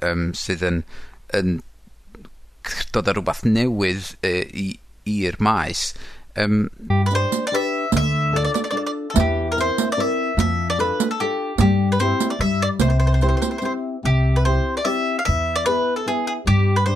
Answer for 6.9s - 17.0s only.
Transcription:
6.90 7.23 G2 medium
6.90 7.11 G3 medium
6.90 7.01 G4 medium
7.06 7.13 B4 medium
7.11 7.43 D4 soft
7.11 7.44 G4 soft
7.11 7.44 D5 medium
7.11 riq soft
7.15 7.45 C5 medium
7.32 riq soft
7.47 7.53 D5 medium
7.52 7.84 D4 soft
7.52 7.84 G4 soft
7.52 7.85 B4 soft
7.52 7.91 E5 medium
7.92 8.46 D2 medium
7.92 8.31 D3 medium
7.92 riq soft
7.97 8.36 E5 medium
8.32 8.65 D4 soft
8.32 8.66 F4 soft
8.32 8.66 A4 soft
8.36 8.42 D5 medium
8.45 8.50 D5 medium
8.54 8.59 D5 medium
8.54 riq soft
8.64 8.67 D5 medium
8.71 9.06 D4 soft
8.71 9.07 F4 soft
8.71 9.07 A4 soft
8.71 8.74 D5 medium
8.77 8.81 D5 medium
8.87 8.90 D5 medium
9.10 9.54 E3 medium
9.10 9.16 A4 medium
9.16 9.69 E2 loud
9.16 riq medium
9.20 9.47 G4 medium
9.52 9.59 A#4 medium
9.56 9.89 C4 soft
9.56 9.89 E4 soft
9.56 9.89 A#4 soft
9.56 riq soft
9.61 9.88 C5 medium
9.78 riq soft
9.92 10.00 D5 medium
9.97 10.29 C4 soft
9.97 10.30 E4 soft
9.97 10.30 A#4 medium
9.97 10.39 E5 medium
10.37 10.89 F2 medium
10.37 10.76 F3 medium
10.37 10.67 E5 medium
10.37 riq medium
10.70 10.78 D5 medium
10.78 11.10 D4 soft
10.78 11.10 F4 soft
10.78 11.10 A4 medium
10.78 11.07 B4 medium
10.78 riq soft
11.00 riq medium
11.11 11.19 A4 medium
11.20 11.51 D4 soft
11.20 11.51 F4 soft
11.20 11.56 G4 medium
11.20 11.51 A4 medium
11.58 12.11 G2 medium
11.58 11.98 G3 medium
11.58 11.88 G4 medium
11.58 riq medium
11.92 11.99 B4 medium
11.99 12.32 C4 medium
11.99 12.32 E4 soft
11.99 12.33 G4 soft
11.99 12.30 C5 medium
11.99 riq soft
12.20 riq soft
12.30 12.39 D5 medium
12.39 12.65 G2 medium
12.39 12.79 G3 medium
12.39 12.62 E5 medium
12.62 12.67 D5 medium
12.79 13.33 C2 medium
12.79 13.20 C3 medium
12.79 12.88 C5 medium
12.79 riq medium
12.90 12.96 C5 medium
13.00 13.05 C5 medium
13.07 13.12 C5 medium
13.14 13.19 C5 medium
13.21 13.55 C4 soft
13.21 13.55 E4 soft
13.21 13.55 G4 medium
13.21 13.27 C5 soft
13.21 riq soft
13.29 13.34 C5 medium
13.37 13.41 C5 soft
13.42 13.48 C5 medium
13.42 riq soft
13.51 13.57 C5 soft
13.58 13.95 C4 soft
13.58 13.95 G4 soft
13.58 13.64 C5 medium
13.58 riq soft
13.63 13.96 E4 soft
13.63 13.72 C5 soft
14.03 14.58 C2 medium
14.03 14.43 C3 medium
14.03 14.37 G4 medium
14.36 14.45 B4 medium
14.45 14.77 C4 soft
14.45 14.78 E4 soft
14.45 14.79 G4 soft
14.45 14.74 C5 medium
14.77 14.85 D5 medium
14.85 15.18 C4 soft
14.85 15.18 E4 soft
14.85 15.18 G4 soft
14.85 15.17 E5 medium
15.19 15.25 F5 medium
15.25 15.80 E2 medium
15.25 15.65 E3 medium
15.25 15.54 E5 medium
15.56 15.65 D5 loud
15.66 15.99 B3 soft
15.66 15.99 E4 soft
15.66 15.99 G#4 soft
15.66 15.96 B4 loud
15.96 16.06 A4 medium
16.06 16.38 B3 soft
16.06 16.38 E4 soft
16.06 16.26 G#4 medium
16.06 16.39 G#4 soft
16.27 16.32 G#4 medium
16.46 16.95 G2 medium
16.46 16.85 G3 medium
16.46 16.76 G4 medium
16.76 16.85 B4 medium
16.86 16.95 D4 soft
16.86 16.95 G4 soft
16.86 16.95 C5 medium
16.86 16.95 D5 soft

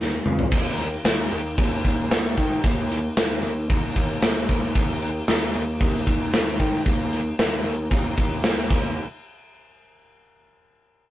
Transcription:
0.00 0.16 D#2 medium
0.00 snare medium
0.26 0.43 C#2 medium
0.26 mid tom medium
0.39 floor tom medium
0.52 0.94 D#2 loud
0.52 kick loud
0.52 crash loud
0.78 snare soft
0.78 crash medium
1.04 1.26 D#2 medium
1.04 snare loud
1.04 crash loud
1.31 1.53 D#2 medium
1.31 crash medium
1.58 1.79 D#2 medium
1.58 kick loud
1.58 crash medium
1.85 2.06 D#2 loud
1.85 kick medium
1.85 crash medium
2.10 2.32 D#2 loud
2.10 snare loud
2.10 crash loud
2.37 2.59 D#3 medium
2.37 kick medium
2.37 crash medium
2.64 3.07 D#2 loud
2.64 kick loud
2.64 crash medium
2.90 snare soft
2.90 crash medium
3.17 3.38 D#2 medium
3.17 snare loud
3.17 crash medium
3.43 3.64 D#2 loud
3.43 crash medium
3.69 3.91 D#2 medium
3.69 kick loud
3.69 crash medium
3.96 4.17 D#2 medium
3.96 kick medium
3.96 crash medium
4.22 4.44 D#2 loud
4.22 snare loud
4.22 crash loud
4.49 4.70 D#2 medium
4.49 kick medium
4.49 crash medium
4.75 5.18 D#2 loud
4.75 kick loud
4.75 crash loud
5.02 crash medium
5.28 5.50 D#2 loud
5.28 snare loud
5.28 crash loud
5.54 5.76 D#2 loud
5.54 crash medium
5.80 6.02 D#2 loud
5.80 kick loud
5.80 crash loud
6.07 6.28 D#2 loud
6.07 kick loud
6.07 crash medium
6.33 6.55 D#2 medium
6.33 snare loud
6.33 crash medium
6.60 6.81 D#3 loud
6.60 kick medium
6.60 crash medium
6.86 7.28 D#2 loud
6.86 kick loud
6.86 crash medium
7.13 snare soft
7.13 crash medium
7.39 7.60 D#2 medium
7.39 snare loud
7.39 crash medium
7.64 7.86 D#2 medium
7.64 crash medium
7.91 8.13 D#2 loud
7.91 kick loud
7.91 crash medium
8.18 8.39 D#2 loud
8.18 kick loud
8.18 crash medium
8.43 8.65 D#2 medium
8.43 snare loud
8.43 crash medium
8.70 8.95 D#2 loud
8.70 kick loud
8.70 crash loud

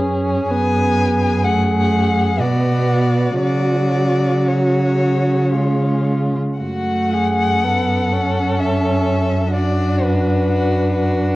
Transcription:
0.00 0.47 F#2 soft
0.00 0.52 C#4 soft
0.00 0.50 G#4 soft
0.50 2.41 F#2 soft
0.50 1.45 B3 soft
0.50 2.42 G#4 soft
0.50 1.46 G#5 medium
1.44 2.39 A3 soft
1.44 2.41 F#5 medium
2.39 3.41 B2 soft
2.39 3.39 B3 soft
2.39 3.42 F#4 soft
2.39 3.41 D5 soft
3.41 6.36 C#3 soft
3.41 5.56 F#3 soft
3.41 5.51 F#4 soft
3.41 4.50 D5 medium
4.48 6.08 C#5 soft
5.54 6.40 G#3 soft
5.54 6.38 F4 soft
6.59 11.35 F#2 soft
6.59 7.65 A3 soft
6.59 7.15 F#4 soft
6.59 8.62 F#5 medium
7.13 7.65 G#4 soft
7.63 8.14 B3 soft
7.63 9.54 A4 soft
8.13 9.54 C#4 soft
8.60 9.55 E5 soft
9.55 11.35 D4 soft
9.55 10.48 F#4 soft
9.55 10.05 D5 soft
10.03 11.35 B4 soft
10.51 10.95 F#4 soft
10.96 11.35 F#4 soft

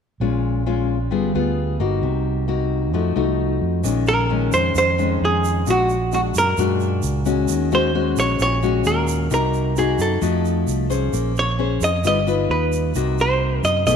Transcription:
0.20 1.12 A#1 medium
0.20 1.09 A#2 soft
0.20 0.63 G#3 soft
0.20 0.62 C#4 soft
0.20 0.63 F4 medium
0.66 0.97 G#3 soft
0.66 0.97 C#4 medium
0.66 0.97 F4 medium
1.11 1.33 G1 medium
1.11 2.00 G3 soft
1.11 1.30 B3 soft
1.11 1.30 F4 medium
1.11 1.31 G#4 medium
1.34 1.77 D2 medium
1.34 1.76 B3 medium
1.34 1.77 F4 medium
1.34 1.77 G#4 medium
1.80 2.01 G1 medium
1.80 2.44 A#3 medium
1.80 2.45 D#4 medium
1.80 2.45 F#4 medium
2.02 2.93 C2 medium
2.02 2.91 C3 soft
2.48 2.92 A#3 medium
2.48 2.92 D#4 medium
2.48 2.92 F#4 medium
2.93 3.14 F2 medium
2.93 3.82 F3 soft
2.93 3.13 A3 medium
2.93 3.13 D#4 soft
2.93 3.13 F#4 medium
3.16 3.58 C2 medium
3.16 3.80 A3 medium
3.16 3.81 D#4 medium
3.16 3.81 F#4 medium
3.62 3.83 F2 medium
3.83 4.49 A#1 medium
3.83 4.73 A#2 medium
3.83 4.26 D#3 medium
3.83 4.26 G#3 soft
3.83 4.27 C#4 medium
3.83 shaker medium
4.06 4.53 A#4 medium
4.06 shaker soft
4.30 4.94 D#3 medium
4.30 4.95 G#3 medium
4.30 4.95 C#4 medium
4.52 4.74 F2 medium
4.52 4.74 C5 medium
4.52 shaker medium
4.75 5.17 F2 medium
4.75 5.64 F2 medium
4.75 5.23 C5 loud
4.75 shaker medium
4.98 5.63 D#3 medium
4.98 5.63 G#3 medium
4.98 5.63 C#4 medium
4.98 shaker soft
5.21 5.63 F2 medium
5.25 5.70 G#4 medium
5.44 shaker medium
5.67 6.31 A#1 medium
5.67 6.55 A#2 soft
5.67 5.96 G#3 soft
5.67 5.96 D4 soft
5.67 5.96 F#4 medium
5.67 6.13 F#4 medium
5.67 shaker medium
5.89 shaker soft
6.12 6.54 G#3 medium
6.12 6.54 D4 soft
6.12 6.54 F#4 medium
6.12 6.20 F#4 medium
6.12 shaker soft
6.35 6.56 F#2 medium
6.35 7.23 A#4 medium
6.35 shaker medium
6.57 7.00 F#2 medium
6.57 7.46 A#2 medium
6.57 7.22 G#3 medium
6.57 7.22 D4 medium
6.57 7.23 F#4 medium
6.57 shaker medium
6.80 shaker soft
7.03 7.45 C#2 medium
7.03 shaker medium
7.25 7.71 G#3 medium
7.25 7.71 C#4 medium
7.25 7.71 F#4 medium
7.25 shaker medium
7.48 8.13 D#2 medium
7.48 8.37 D#3 medium
7.48 shaker medium
7.71 7.91 G#3 medium
7.71 7.91 C#4 medium
7.71 7.91 F#4 medium
7.71 8.19 C5 medium
7.71 shaker soft
7.95 8.59 G#3 medium
7.95 8.59 C#4 medium
7.95 8.59 F#4 medium
8.17 8.38 A#1 medium
8.17 8.41 C#5 medium
8.17 shaker medium
8.39 8.81 A#1 medium
8.39 9.28 A#2 medium
8.39 8.86 C#5 loud
8.39 shaker medium
8.63 9.27 G#3 medium
8.63 9.27 C#4 medium
8.63 9.27 F#4 medium
8.63 shaker soft
8.85 9.27 D#2 medium
8.85 9.33 A#4 medium
8.85 shaker medium
9.08 shaker medium
9.31 9.95 C2 medium
9.31 10.19 C3 medium
9.31 9.72 A#3 medium
9.31 9.73 D#4 medium
9.31 9.73 F#4 medium
9.31 9.78 A#4 medium
9.31 shaker medium
9.54 shaker soft
9.76 10.18 A#3 medium
9.76 10.19 D#4 medium
9.76 10.19 F#4 medium
9.76 10.01 G#4 medium
9.76 shaker medium
9.98 10.20 F#2 medium
9.98 10.87 A4 medium
9.98 shaker medium
10.22 10.64 F2 medium
10.22 11.10 F3 medium
10.22 10.86 A3 medium
10.22 10.86 D#4 medium
10.22 10.86 F#4 medium
10.22 shaker medium
10.45 shaker soft
10.67 11.10 C2 medium
10.67 shaker medium
10.90 11.32 C#4 medium
10.90 11.32 G#4 medium
10.90 11.32 C5 medium
10.90 shaker medium
11.13 11.77 A#1 medium
11.13 12.02 A#3 soft
11.13 shaker medium
11.36 11.84 C#5 medium
11.36 shaker soft
11.59 11.89 C#4 medium
11.59 11.89 G#4 medium
11.59 11.90 C5 medium
11.81 12.02 F2 medium
11.81 12.06 D#5 medium
11.81 shaker medium
12.04 12.46 G1 medium
12.04 12.93 G3 medium
12.04 12.17 D#4 medium
12.04 12.18 F4 medium
12.04 12.18 B4 medium
12.04 12.51 D#5 medium
12.04 shaker medium
12.27 12.91 D#4 medium
12.27 12.92 F4 medium
12.27 12.92 B4 medium
12.27 shaker soft
12.49 12.91 D#2 medium
12.49 12.93 B4 medium
12.73 shaker medium
12.95 13.59 C2 medium
12.95 13.84 C3 medium
12.95 13.83 A#3 soft
12.95 13.83 D#4 soft
12.95 13.83 F#4 medium
12.95 shaker medium
13.18 13.64 C5 medium
13.18 shaker soft
13.63 13.84 F#2 medium
13.63 13.86 D#5 medium
13.63 shaker medium
13.86 13.96 B1 medium
13.86 13.96 B2 medium
13.86 13.96 A3 medium
13.86 13.96 D#4 medium
13.86 13.96 G#4 medium
13.86 13.96 D#5 medium
13.86 shaker medium

